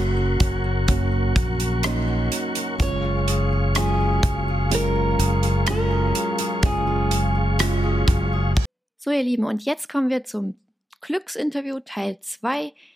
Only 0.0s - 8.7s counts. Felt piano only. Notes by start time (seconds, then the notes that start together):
Already playing: C#3 A#3 C#4 F#4
0.88 A#3 C#4 F#4
1.84 A#3 C#4 D#4
2.79 G#3 C#4 F4
3.75 G#3 C#4 F4
4.71 G#3 C#4 F4
5.67 G#3 C#4 F4
6.62 G#3 C#4 F4
7.59 G#3 C#4 F4